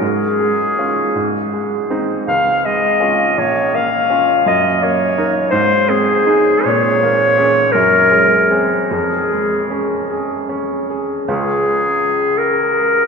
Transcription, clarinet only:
0.02 1.86 G#4 medium
2.28 2.67 F5 medium
2.65 3.40 D#5 medium
3.38 3.76 C#5 medium
3.75 4.47 F5 medium
4.47 4.85 D#5 medium
4.83 5.50 C#5 medium
5.51 5.91 C5 medium
5.89 6.66 G#4 medium
6.65 7.74 C#5 medium
7.72 8.58 A#4 medium
8.90 10.05 G#4 soft
11.28 12.39 G#4 medium
12.38 13.07 A#4 medium

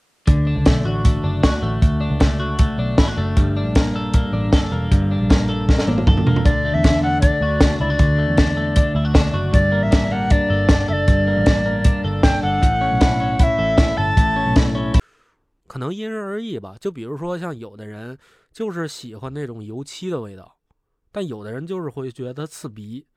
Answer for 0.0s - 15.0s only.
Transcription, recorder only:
6.45 6.76 D5 medium
6.74 7.02 E5 medium
7.03 7.21 F#5 medium
7.21 7.76 D5 medium
7.81 8.92 D5 medium
9.53 9.84 D5 medium
9.83 10.13 E5 medium
10.12 10.33 F#5 medium
10.31 10.89 D5 medium
10.89 12.01 D5 medium
10.89 10.94 E5 medium
12.23 12.41 G5 medium
12.43 13.39 F#5 medium
13.39 13.45 F#5 medium
13.44 13.99 E5 medium
13.97 14.56 A5 medium

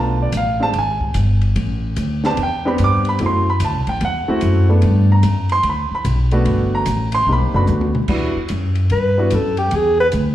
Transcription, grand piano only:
0.00 0.30 A3 medium
0.00 0.30 B3 medium
0.00 0.30 D4 medium
0.00 0.31 F4 medium
0.00 0.21 A5 medium
0.22 0.34 D5 medium
0.37 0.61 F5 medium
0.60 0.73 G#3 medium
0.60 0.73 C4 medium
0.60 0.73 D4 medium
0.60 0.73 G4 medium
0.60 0.75 A5 loud
0.79 1.15 G#5 medium
2.24 2.37 B3 medium
2.24 2.37 C4 medium
2.24 2.37 D4 medium
2.24 2.37 G4 medium
2.24 2.39 A5 loud
2.43 2.67 G5 medium
2.65 3.17 B3 medium
2.65 3.18 C4 medium
2.65 3.18 D4 medium
2.65 3.18 G4 medium
2.65 2.80 B5 medium
2.84 3.08 D6 loud
3.09 3.21 B5 loud
3.20 3.44 A3 medium
3.20 3.44 C4 soft
3.20 3.44 E4 medium
3.20 3.45 F#4 medium
3.26 3.49 C6 medium
3.50 3.62 B5 medium
3.65 3.89 A5 medium
3.89 4.02 G5 medium
4.05 4.67 F#5 medium
4.28 4.66 A3 medium
4.28 4.66 C4 medium
4.28 4.67 E4 medium
4.28 4.67 F#4 medium
4.69 5.21 A3 medium
4.69 5.21 B3 medium
4.69 5.22 D4 medium
4.69 5.22 A4 medium
5.12 5.49 A#5 medium
5.52 5.65 C6 loud
5.69 5.93 B5 medium
5.95 6.07 B5 medium
6.32 6.84 A3 medium
6.32 6.84 B3 medium
6.32 6.85 D4 medium
6.32 6.85 F#4 medium
6.75 7.12 A#5 medium
7.15 7.28 C6 loud
7.28 7.52 A#3 medium
7.28 7.52 C4 soft
7.28 7.52 D#4 medium
7.28 7.52 G4 medium
7.32 7.54 B5 loud
7.54 7.90 A3 medium
7.54 7.90 B3 medium
7.54 7.90 D4 medium
7.54 7.90 F#4 medium
7.54 7.64 B5 medium
8.09 8.33 G3 medium
8.09 8.33 B3 medium
8.09 8.34 D4 medium
8.09 8.34 E4 medium
8.09 8.34 F#4 medium
9.17 9.30 G3 medium
9.17 9.30 B3 medium
9.17 9.31 D4 medium
9.17 9.31 E4 medium
9.17 9.31 F#4 medium

